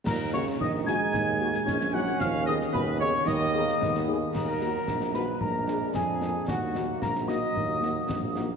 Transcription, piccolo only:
\new Staff \with { instrumentName = "Piccolo" } { \time 2/4 \key ees \minor \tempo 4 = 112 bes''8 des'''8 ees'''8 aes'''8~ | aes'''4. ges'''8 | f'''8 ees'''8 ces'''8 des'''8 | ees'''4. r8 |
bes''4. ces'''8 | bes''4 aes''4 | ges''4 bes''8 ees'''8~ | ees'''4. r8 | }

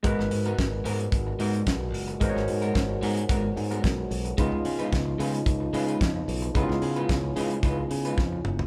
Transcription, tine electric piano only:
\new Staff \with { instrumentName = "Tine electric piano" } { \time 4/4 \key gis \dorian \tempo 4 = 111 <gis fis' ais' b'>1 | <gis fis' ais' bis' cis''>1 | <cis b dis' eis'>1 | <cis b dis' e' eis'>1 | }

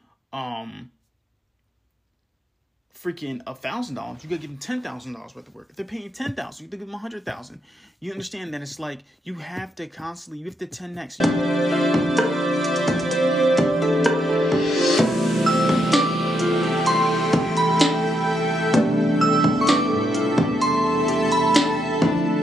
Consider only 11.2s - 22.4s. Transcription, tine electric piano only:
<<
  \new Staff \with { instrumentName = "Tine electric piano" } { \time 4/4 \key a \minor \tempo 4 = 64 r2 r8 <d' g'>16 <e' a'>16 <g' c''>16 <e' a'>16 <d' g'>16 <c' f'>16~ | <c' f'>16 r2. r8. | r1 | }
  \new Staff \with { instrumentName = "Tine electric piano" } { \time 4/4 \key a \minor <d f c' g'>2.~ <d f c' g'>8 r8 | <c g a b e'>1 | <b, c g a b d'>2.~ <b, c g a b d'>8 <d f a c' e'>8 | }
>>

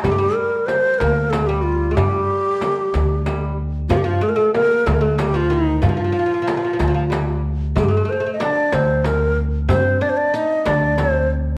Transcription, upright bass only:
\new Staff \with { instrumentName = "Upright bass" } { \clef bass \time 6/8 \tempo 4. = 62 g,8 r4 d,4. | g,8 r4 d,4. | g,8 r4 d,4. | g,8 r4 d,4. |
g,8 r4 d,4. | g,8 r4 d,4. | }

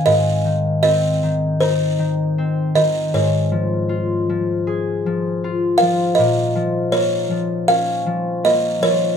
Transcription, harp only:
\new Staff \with { instrumentName = "Harp" } { \clef bass \time 4/4 \key aes \major \tempo 4 = 79 aes,8 ees8 c'8 ees8 ees'8 ees8 c'8 ees8 | aes,8 f8 f'8 f8 aes'8 f8 f'8 f8 | bes,8 f8 bes8 f8 des'8 f8 bes8 f8 | }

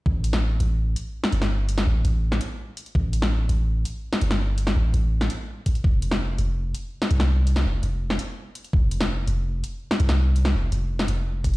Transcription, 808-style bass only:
\new Staff \with { instrumentName = "808-style bass" } { \clef bass \time 4/4 \key g \mixolydian \tempo 4 = 166 a,,4. a,,4 r4 g,,8~ | g,,4 a,,8 a,,4 r4. | a,,4. a,,4 r4 g,,8~ | g,,4 a,,8 a,,4 r4. |
f,,4. f,,4 r4 c,8~ | c,4 f,,8 f,,4 r4. | f,,4. f,,4 r4 c,8~ | c,4 f,,8 f,,4 f,,4 f,,8 | }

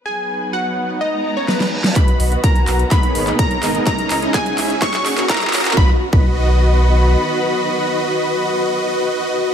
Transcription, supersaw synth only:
\new Staff \with { instrumentName = "Supersaw synth" } { \time 4/4 \key b \major \tempo 4 = 126 r1 | <fis' b' dis''>8 r16 <fis' b' dis''>16 <fis' b' gis''>8 <fis' b' fis''>16 r16 <b dis' gis' ais' fis''>16 <b dis' gis' ais' cis''>8 <b dis' gis' ais' dis''>16 <b dis' gis' ais' cis''>16 r16 <b dis' gis' ais' dis''>16 <b dis' gis' ais' dis''>16 | <cis' dis' e' gis' dis''>8 r16 <cis' dis' e' gis' dis''>16 <cis' dis' e' gis' fis''>8 <cis' dis' e' gis' e''>16 r16 <cis' fis' cis''>16 <cis' fis' gis'>8 <cis' fis' ais'>16 <cis' fis' gis'>16 r16 <cis' fis' ais'>16 <cis' fis' ais'>16 | <fis' b' dis''>16 r8 <fis' b' dis''>2.~ <fis' b' dis''>16~ |
<fis' b' dis''>1 | }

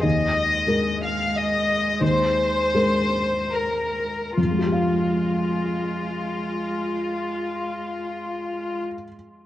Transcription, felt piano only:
\new Staff \with { instrumentName = "Felt piano" } { \time 3/4 \key f \minor \tempo 4 = 70 ees,4 <aes aes' bes'>2 | ees,4 <aes aes' bes'>2 | <f, f aes f' g' f''>2.~ | <f, f aes f' g' f''>2. | }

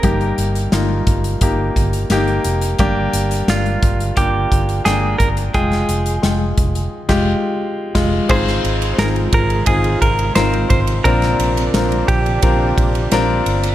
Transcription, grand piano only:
<<
  \new Staff \with { instrumentName = "Grand piano" } { \time 4/4 \key aes \lydian \tempo 4 = 87 <bes ees' g'>8. r16 <bes ees' f'>8. r16 <bes ees' g'>8. r16 <bes ees' g'>8. r16 | <bes d' g'>8. r16 <bes d' g'>8. r16 <bes d' f'>8. r16 <bes d' g''>8. r16 | <aes f' g''>8. r16 <aes f' g''>8. r8 <aes f' g'>8 r8. <aes f'>8 | <c' ees' f' aes'>8. r16 <c' ees' f' aes'>8. r16 <c' ees' f' aes'>8. r16 <c' ees' f' bes'>8. r16 |
<c' d' f' bes'>8. r16 <c' d' f' bes'>8. r16 <c' d' f' bes'>8. r16 <c' d' f' bes'>8. r16 | }
  \new Staff \with { instrumentName = "Grand piano" } { \clef bass \time 4/4 \key aes \lydian g,4. r2 r8 | g,4. r2 r8 | r1 | aes,4. r2 r8 |
bes,4. r2 r8 | }
>>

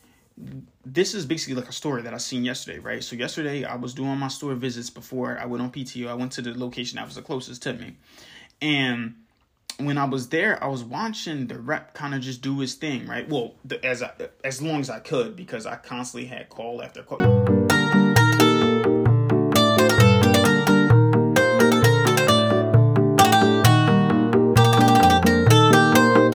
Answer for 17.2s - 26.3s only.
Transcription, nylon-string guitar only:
\new Staff \with { instrumentName = "Nylon-string guitar" } { \time 2/4 \tempo 4 = 131 g,8 <g bes d'>8 d8 <g bes d'>8 | ees8 <bes ees' g'>8 bes,8 <bes ees' g'>8 | d8 <a d' fis'>8 a,8 <a d' fis'>8 | g,8 <g bes d'>8 d8 <g bes d'>8 |
ees8 <bes ees' g'>8 bes,8 <bes ees' g'>8 | d8 <a d' fis'>8 a,8 <a d' fis'>8 | d8 <a d' g'>8 a,8 <a d' g'>8 | ees8 <g bes ees'>8 bes,8 <bes ees' g'>8 |
bes,8 <aes bes d'>8 f,8 <aes bes d'>8 | ees8 <bes ees' g'>8 bes,8 <bes ees' g'>8 | }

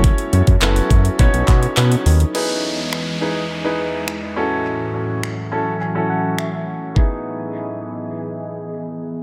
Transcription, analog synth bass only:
\new Staff \with { instrumentName = "Analog synth bass" } { \clef bass \time 4/4 \key e \major \tempo 4 = 104 fis,,8 fis,16 fis,16 fis,,8 fis,8 b,,16 b,,16 b,8 b,8 dis,8 | r1 | r1 | r1 | }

